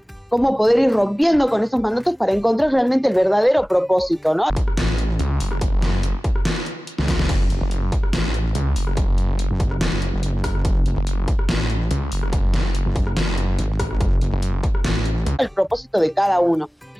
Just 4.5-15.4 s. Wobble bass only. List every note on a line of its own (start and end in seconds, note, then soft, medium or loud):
4.78 5.18 A1 loud
6.98 7.28 C#2 loud
7.29 7.49 F#1 loud
7.50 7.60 F#1 loud
8.13 8.54 A1 medium
9.50 9.90 F#1 loud
9.92 10.11 F#1 loud
10.13 10.63 F#1 loud
10.65 10.84 F#1 loud
10.86 10.95 F#1 loud
11.49 11.89 A1 loud
12.86 13.15 F#1 loud
13.58 13.99 G#1 loud
14.01 14.20 F#1 medium
14.21 14.31 F#1 loud
14.84 15.25 A1 loud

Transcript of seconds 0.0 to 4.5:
cómo poder ir rompiendo con esos mandatos para encontrar realmente el verdadero propósito, ¿no?